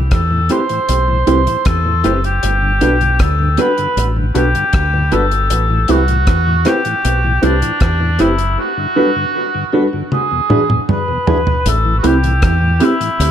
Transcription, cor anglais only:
0.14 0.53 A4 medium
0.51 1.68 C5 loud
1.67 2.24 A4 loud
2.25 3.24 G4 loud
3.22 3.62 A4 medium
3.60 4.09 B4 loud
4.37 5.15 G4 loud
5.13 5.92 A4 loud
5.91 6.69 F#4 loud
6.68 7.45 G4 loud
7.44 8.23 D4 medium
8.21 8.59 E4 medium
8.60 9.82 F#4 loud
10.13 10.85 G#4 medium
10.92 11.70 B4 medium
11.68 11.98 A4 medium
11.99 12.08 F#4 medium
12.07 12.85 G4 loud
12.84 13.30 E4 loud

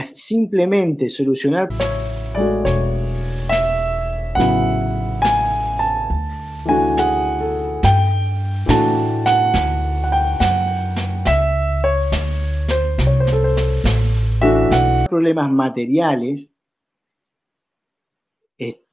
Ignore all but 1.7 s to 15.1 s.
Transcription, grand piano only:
1.70 4.36 C#3 soft
1.70 4.37 F#3 soft
1.70 4.37 B3 soft
1.70 4.37 E4 soft
1.70 3.49 E5 medium
1.80 2.38 C#5 medium
2.35 4.38 G#3 soft
2.35 2.66 D5 medium
2.39 4.38 A3 soft
2.39 4.39 F#4 soft
2.65 3.54 C#5 medium
3.49 4.39 E5 medium
4.35 6.09 C#3 soft
4.35 6.10 F#3 soft
4.35 6.10 B3 soft
4.35 6.10 E4 soft
4.35 5.18 F#5 medium
5.22 5.81 G#5 medium
5.79 7.48 A5 medium
6.65 7.82 E3 soft
6.65 7.83 A3 soft
6.65 7.83 D4 soft
6.65 6.95 G#5 medium
6.71 7.84 F#4 soft
6.98 7.65 G#4 soft
6.98 7.80 F#5 medium
7.41 8.01 A4 soft
7.84 8.66 G5 medium
8.66 9.18 E3 soft
8.66 9.19 A3 soft
8.66 9.20 D4 soft
8.66 9.20 F#4 medium
8.70 9.22 A5 medium
9.26 10.02 F#5 medium
10.04 10.12 F#5 medium
10.12 10.39 G5 medium
10.40 11.22 F#5 medium
11.27 11.85 E5 medium
11.84 12.72 C#5 medium
12.71 13.05 C5 medium
13.07 13.19 C#5 soft
13.20 13.32 C5 medium
13.32 13.44 A4 soft
13.44 13.56 C5 medium
14.41 15.06 E3 medium
14.41 15.06 A3 medium
14.41 15.06 D4 medium
14.41 15.06 F#4 medium
14.41 14.69 E5 medium
14.72 15.06 F#5 medium

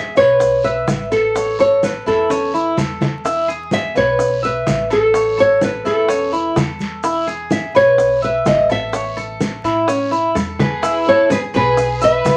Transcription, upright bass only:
0.00 0.10 E2 medium
0.17 0.84 B1 medium
0.88 2.00 A1 medium
2.06 2.73 E2 medium
2.78 3.90 E2 medium
3.96 4.63 B1 medium
4.67 5.79 A1 medium
5.85 6.52 E2 medium
6.56 7.68 E2 medium
7.75 8.42 B1 medium
8.46 9.58 A1 medium
9.64 10.31 A2 medium
10.35 11.47 E2 medium
11.54 12.21 B1 medium
12.25 12.37 A1 medium

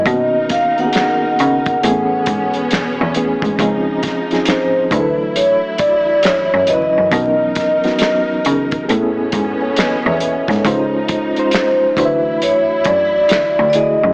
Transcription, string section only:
0.05 1.80 D#4 medium
0.05 1.80 A#4 medium
1.82 3.57 B2 medium
1.82 3.57 B3 medium
1.82 3.57 C#4 medium
3.58 4.90 C#3 medium
3.58 4.90 F3 medium
3.58 4.90 D#4 medium
4.90 8.84 E3 medium
4.90 7.09 F#3 medium
4.90 7.09 E4 medium
7.11 8.86 D#4 medium
7.11 8.86 A#4 medium
8.88 10.63 B2 medium
8.88 10.63 B3 medium
8.88 10.63 C#4 medium
10.64 11.95 C#3 medium
10.64 11.95 F3 medium
10.64 11.96 D#4 medium
11.96 14.13 E3 medium
11.96 14.13 F#3 medium
11.96 14.13 E4 medium

